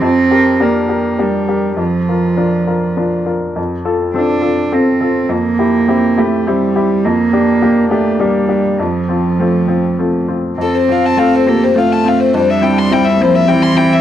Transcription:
<<
  \new Staff \with { instrumentName = "Violin" } { \time 3/4 \key f \major \tempo 4 = 103 r2. | r2. | r2. | r2. |
r2. | r2. | a'16 c''16 f''16 a''16 f''16 c''16 a'16 c''16 f''16 a''16 f''16 c''16 | c''16 e''16 g''16 c'''16 g''16 e''16 c''16 e''16 g''16 c'''16 g''16 e''16 | }
  \new Staff \with { instrumentName = "Grand piano" } { \time 3/4 \key f \major f,8 <g' bes'>8 <d' g' bes'>8 <g' bes'>8 <d' g' bes'>8 <g' bes'>8 | f,8 <f' bes'>8 <d' f' bes'>8 <f' bes'>8 <d' f' bes'>8 <f' bes'>8 | f,8 <f' a'>8 <c' f' a'>8 <f' a'>8 <c' f' a'>8 <f' a'>8 | f,8 <e' g'>8 <c' e' g'>8 <e' g'>8 <c' e' g'>8 <e' g'>8 |
f,8 <d' g'>8 <bes d' g'>8 <d' g'>8 <bes d' g'>8 <d' g'>8 | f,8 <c' f'>8 <a c' f'>8 <c' f'>8 <a c' f'>8 <c' f'>8 | f,8 <c' f'>8 <a c' f'>8 <c' f'>8 <a c' f'>8 <c' f'>8 | f,8 <c' e'>8 <g c' e'>8 <c' e'>8 <g c' e'>8 <c' e'>8 | }
  \new Staff \with { instrumentName = "Viola" } { \time 3/4 \key f \major r2. | r2. | r2. | r2. |
r2. | r2. | r4 a'8 g'8 f'8 c'8 | d'4 c'8 bes8 c'4 | }
  \new Staff \with { instrumentName = "Cello" } { \time 3/4 \key f \major c'4 bes4 g4 | f2~ f8 r8 | r4 d'4 c'4 | bes4. a8 g4 |
bes4. a8 g4 | f2~ f8 r8 | c'4. bes8 a4 | g4. f8 e4 | }
>>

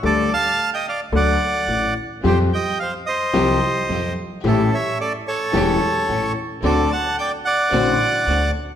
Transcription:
<<
  \new Staff \with { instrumentName = "Bandoneon" } { \time 4/4 \key d \phrygian \tempo 4 = 110 <a' d''>8 <f'' a''>8. <ees'' g''>16 <d'' f''>8 <d'' fis''>4. r8 | <g' c''>8 <ees'' g''>8 <c'' f''>8 <c'' ees''>2 r8 | <e' a'>8 <cis'' e''>8 <a' d''>8 <a' cis''>2 r8 | <a' d''>8 <fis'' a''>8 <d'' g''>8 <d'' fis''>2 r8 | }
  \new Staff \with { instrumentName = "String section" } { \time 4/4 \key d \phrygian r1 | <c' f' g'>8 r4. <c' f' g'>8 r8 <c' f' g'>8 r8 | <a cis' g'>8 r4. <a cis' g'>8 r8 <a cis' g'>8 r8 | <c' d' fis'>8 r4. <c' d' fis'>8 r8 <c' d' fis'>8 r8 | }
  \new Staff \with { instrumentName = "Grand piano" } { \clef bass \time 4/4 \key d \phrygian <d, d g a d' a'>8 r4. <d, d fis a d' a'>8 r8 <a,, a,>8 r8 | <f, f g c' g'>8 r4. <c, c f g c' g'>8 r8 <f, f>8 r8 | <a,, a, e a cis' g'>8 r4. <e,, e, e a cis' g'>8 r8 <a,, a,>8 r8 | <d, d a c' fis'>8 r4. <a,, a, d a c' fis'>8 r8 <d, d>8 r8 | }
  \new Staff \with { instrumentName = "Upright bass" } { \clef bass \time 4/4 \key d \phrygian d,8 r4. d,8 r8 a,,8 r8 | f,8 r4. c,8 r8 f,8 r8 | a,,8 r4. e,,8 r8 a,,8 r8 | d,8 r4. a,,8 r8 d,8 r8 | }
>>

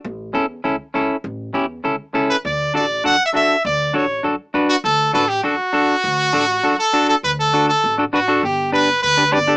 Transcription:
<<
  \new Staff \with { instrumentName = "Trumpet" } { \time 4/4 \key d \major \tempo 4 = 200 r1 | r2. r8 b'8 | d''4 d''4 \tuplet 3/2 { fis''4 e''8 } e''4 | d''4 cis''4 r4. fis'8 |
a'4 a'8 g'8 fis'2~ | fis'2~ fis'8 a'4 a'8 | b'8 a'4 a'4 r8 fis'4 | g'4 b'4 b'4 d''8. r16 | }
  \new Staff \with { instrumentName = "Clean electric guitar" } { \time 4/4 \key d \major r4 <cis' e' a'>8 r8 <cis' e' a'>8 r8 <cis' e' a'>8 r8 | r4 <cis' e' g'>8 r8 <cis' e' a'>8 r8 <cis' e' a'>8 r8 | r4 <d' fis' a'>8 r8 <d' fis' a'>8 r8 <d' fis' a'>8 r8 | r4 <d' fis' a'>8 r8 <d' fis' a'>8 r8 <d' fis' b'>8 r8 |
r4 <d' fis' b'>8 r8 <d' fis' a'>8 r8 <d' fis' a'>8 r8 | r4 <d' fis' a'>8 r8 <d' fis' a'>8 r8 <d' fis' a'>8 r8 | r4 <d' fis' a'>8 r4 <d' fis' a'>8 <d' fis' b'>8 <d' fis' a'>8 | r4 <d' g' b'>8 r4 <d' g' b'>8 <d' g' b'>8 <d' g' a'>8 | }
  \new Staff \with { instrumentName = "Upright bass" } { \clef bass \time 4/4 \key d \major a,,4 e,4 cis,8 r8 cis,8 r8 | a,,4 e,4 cis,8 r8 cis,8 r8 | d,4 a,,4 fis,8 r8 fis,8 r8 | d,4 a,,4 fis,8 r8 fis,8 r8 |
d,4 a,,4 fis,8 r8 fis,8 r8 | d,4 a,,4 fis,8 r4. | d,2 a,,4 a,,4 | g,,2 d,4 g,,4 | }
>>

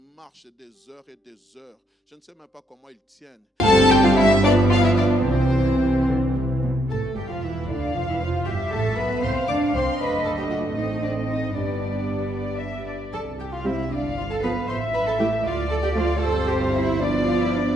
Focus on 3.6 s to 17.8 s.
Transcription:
<<
  \new Staff \with { instrumentName = "Violin section" } { \time 6/8 \key c \major \tempo 4. = 77 a''8 g''16 f''16 e''8 d''8 f''16 e''16 d''8 | c''4. r4. | a''8 g''16 f''16 e''8 d''8 f''16 e''16 f''8 | g''8 a''8 b''8 c'''8 d'''8 c'''8 |
b''8 a''16 g''16 fis''8 dis''8 d''8 dis''8 | b'2~ b'8 r8 | a''8 g''16 f''16 e''8 d''8 f''16 a''16 b''8 | c'''8 b''16 a''16 g''8 f''8 a''16 g''16 f''8 |
a''8 g''16 f''16 e''8 d''8 f''16 e''16 d''8 | }
  \new Staff \with { instrumentName = "Violin section" } { \time 6/8 \key c \major a'8 g'16 f'16 e'8 d'8 f'16 e'16 d'8 | c'4. r4. | r4. f''4. | e''4. f''4. |
dis''4. dis''4. | d''4. d''8 e''8 d''8 | r4. f''4. | e''4. d''4. |
c''4. d''4. | }
  \new Staff \with { instrumentName = "Cello section" } { \time 6/8 \key c \major g,2. | c4. d8 c8 b,8 | a'8 g'16 f'16 e'8 d'8 f'16 e'16 f'8 | g'8 a'8 b'8 c''8 d''8 c''8 |
b'8 a'16 g'16 fis'8 dis'8 d'8 dis'8 | b2~ b8 r8 | a'8 g'16 f'16 e'8 d'8 f'16 a'16 b'8 | c''8 b'16 a'16 g'8 f'8 a'16 g'16 f'8 |
a'8 g'16 f'16 e'8 d'8 f'16 e'16 d'8 | }
  \new Staff \with { instrumentName = "Viola section" } { \time 6/8 \key c \major << { c'4. b4. | c'2~ c'8 r8 | a8 g16 f16 e8 d8 f16 e16 f8 | g8 a8 b8 c'8 d'8 c'8 |
d'4. c'4. | d'2~ d'8 r8 | r4 c'16 r4 r16 b16 r16 | r4 a16 r4 r16 a16 r16 |
c'4. b4. | } \\ { g4. f4. | e2~ e8 r8 | r2. | r2. |
a2. | g2~ g8 r8 | r4 g16 r4 r16 f16 r16 | r4 e16 r4 r16 f16 r16 |
g4. f4. | } >> }
  \new Staff \with { instrumentName = "Double bass section" } { \clef bass \time 6/8 \key c \major g,,2. | c,2~ c,8 r8 | a,,8 g,,16 f,,16 e,,8 d,8 f,,16 e,,16 f,,8 | g,,8 a,,8 b,,8 c,8 d,8 c,8 |
fis,,4. a,,4. | g,,2~ g,,8 r8 | c,4. g,,4. | a,,4. d,4. |
g,,2. | }
>>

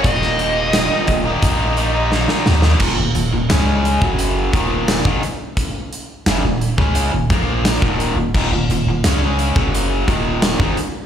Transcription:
<<
  \new Staff \with { instrumentName = "Lead electric guitar" } { \time 4/4 \key c \minor \tempo 4 = 87 ees''2. r4 | r1 | r1 | r1 | }
  \new Staff \with { instrumentName = "Overdriven electric guitar" } { \clef bass \time 4/4 \key c \minor <ees, bes, ees g bes ees'>8 <ees g bes ees'>8 <ees, bes, ees g bes ees'>16 <ees g bes ees'>8 <ees g bes ees'>8. <ees g bes ees'>16 <ees g bes ees'>16 <ees, bes, ees g bes ees'>16 <ees g bes ees'>16 <ees g bes ees'>16 <ees g bes ees'>16 | <ees, bes,>16 <ees, bes,>16 <ees, bes,>16 <ees, bes,>16 <des aes des'>8. <ges, des ges>8. <ees, bes, ees>8. <aes, ees>16 r8 | r4 <ges, des>16 <ees, bes,>8 <des aes des'>8 <ees, bes,>16 <bes, f bes>8. <ees, bes, ees>8 <ees, bes,>16 | <ees, bes,>16 <ees, bes,>16 <ees, bes,>16 <ees, bes,>16 <des aes des'>8. <ges, des ges>8. <ees, bes, ees>8. <aes, ees>16 r8 | }
  \new Staff \with { instrumentName = "Sub bass" } { \clef bass \time 4/4 \key c \minor ees,,4. ees,,8 bes,,4. ees,8 | ees,,16 ees,,16 ees,,16 ees,,16 des,8. ges,,8. ees,,8. aes,,16 r8 | r4 ges,,16 ees,,8 des,8 ees,,16 bes,,8. ees,,8 ees,,16 | ees,,16 ees,,16 ees,,16 ees,,16 des,8. ges,,8. ees,,8. aes,,16 r8 | }
  \new DrumStaff \with { instrumentName = "Drums" } \drummode { \time 4/4 <hh bd>16 sn16 hh8 <hh sn tamb>8 <hh bd>8 <hh bd>8 hh8 sn16 sn16 sn16 sn16 | <cymc bd>8 hh8 <hh sn tamb>8 hh16 bd16 hh8 <hh bd>8 <hh sn tamb>16 bd16 hh8 | <hh bd>8 hh8 <hh sn tamb>8 hh16 bd16 hh8 <hh bd>8 <hh sn tamb>16 bd16 hh8 | <cymc bd>8 hh8 <hh sn tamb>8 hh16 bd16 hh8 <hh bd>8 <hh sn tamb>16 bd16 hh8 | }
>>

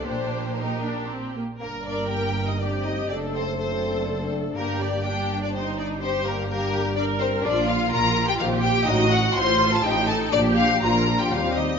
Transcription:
<<
  \new Staff \with { instrumentName = "Violin section" } { \time 3/4 \key g \minor \tempo 4 = 123 g'4 g'4. r8 | bes'8 d''8 g''8. ees''16 d''8 ees''8 | d''8 c''8 c''4. r8 | bes'8 d''8 g''8. d''16 c''8 d''8 |
c''8 bes'8 bes'4 d''8 c''8 | \key bes \major d''8 f''8 bes''8. g''16 f''8 g''8 | ees''8 fis''8 c'''8. a''16 g''8 a''8 | d''8 f''8 bes''8. g''16 f''8 ees''8 | }
  \new Staff \with { instrumentName = "Viola section" } { \time 3/4 \key g \minor <bes d'>4 ees'8 d'8 c'8 bes8 | bes'2 g'4 | a'4 a'2 | g'4 d'4 ees'4 |
g'4 g'4 bes'4 | \key bes \major f'2 g'4 | fis'4 f'4 ees'4 | g'4 f'4 g'4 | }
  \new Staff \with { instrumentName = "Violin section" } { \time 3/4 \key g \minor c''4 bes'4 r4 | bes8 d'8 g'8. ees'16 d'8 ees'8 | d'8 c'8 c'4. r8 | bes8 d'8 g'8. d'16 c'8 d'8 |
c'8 bes8 bes4 d'8 c'8 | \key bes \major d'8 f'8 bes'8. g'16 f'8 g'8 | ees'8 fis'8 c''8. a'16 g'8 a'8 | d'8 f'8 bes'8. g'16 f'8 ees'8 | }
  \new Staff \with { instrumentName = "French horn section" } { \time 3/4 \key g \minor << { r2. | d'2 c'4 | d'2.~ | d'2 ees'4 |
d'2. | \key bes \major d'8 r4. c'8 r8 | ees'8 r4. ees'8 r8 | d'4 d'4 c'4 | } \\ { r2. | bes2 a4~ | a2. | bes2 g4~ |
g2. | f8 r4. ees8 r8 | fis8 r4. f8 r8 | f4 f4 g4 | } >> }
  \new Staff \with { instrumentName = "Cello section" } { \clef bass \time 3/4 \key g \minor bes,2~ bes,8 r8 | g,2. | fis,2. | g,2.~ |
g,2. | \key bes \major bes,4 bes,4 bes,4 | a,4 a,4 a,4 | bes,4 bes,4 ees,4 | }
  \new Staff \with { instrumentName = "Double bass section" } { \clef bass \time 3/4 \key g \minor bes,,2~ bes,,8 r8 | g,,2. | fis,,2. | g,,2.~ |
g,,2. | \key bes \major bes,,4 bes,,4 bes,,4 | a,,4 a,,4 a,,4 | bes,,4 bes,,4 ees,4 | }
>>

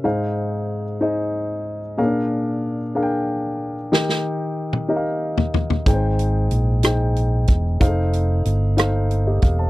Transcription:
<<
  \new Staff \with { instrumentName = "Grand piano" } { \time 6/8 \key f \minor \tempo 4. = 62 << { aes,4. r4. | bes,4. r4. | ees4. r4. | aes,4. r4. |
r2 r16 <g' ees''>16 <a' f''>16 <c'' a''>16 | } \\ { <ees' aes' c'' f''>4 r8 <ees' aes' c'' ees''>4 r8 | <des' d' aes' bes' f''>4 r8 <d' aes' bes' f'' g''>4 r8 | <ees' g' bes' g''>4 r8 <ees' g' bes' ees'' f''>4 r8 | <ees' aes' ces'' c'' g''>4 r8 <ees' aes' c'' g''>4 r8 |
<ees' aes' a' c'' f''>4 r8 <ees' a' c'' f''>4 r8 | } >> }
  \new Staff \with { instrumentName = "Fingered electric bass" } { \clef bass \time 6/8 \key f \minor r2. | r2. | r2. | aes,,4 bes,,4. fes,,8 |
f,,4 g,,4. fes,,8 | }
  \new DrumStaff \with { instrumentName = "Drums" } \drummode { \time 6/8 r4. r4. | r4. r4. | sn16 sn4 toml16 r8. tomfh16 tomfh16 tomfh16 | <hh bd>8 hh8 hh8 <hh ss>8 hh8 <hh bd>8 |
<hh bd>8 hh8 hh8 <hh ss>8 hh8 <hh bd>8 | }
>>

